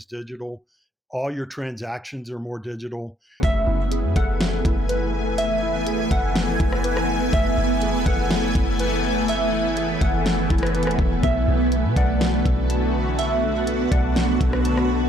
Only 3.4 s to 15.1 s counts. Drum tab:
HH |x-----------x-----x-----x-----x-----x-----------|x-----------x-----x-----x-----x-----x-----------|x-----------x-----x-----x-----x-----x-----------|x-----------x-----x-----x-----x-x-x-x-x-x-------|
SD |------------------------o-----------------------|------------------------o--------r-----r--------|------------------------o-----------------------|------------------------o--------r-----r--------|
BD |o-----------------o-----------o-----------------|------------------o-----------o-----------------|o-----------------o-----------o-----------------|------------------o-----------o-----------o-----|

HH |x-----------x-----x-----x-----x-----x-----------|x-----------x-----x-----x-----x-----x-----------|
SD |------------------------o-----------------------|------------------------o--------r-----r--------|
BD |o-----------------o-----------o-----------------|------------------o-----------o-----------------|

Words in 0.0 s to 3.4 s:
digital. All your transactions are more digital.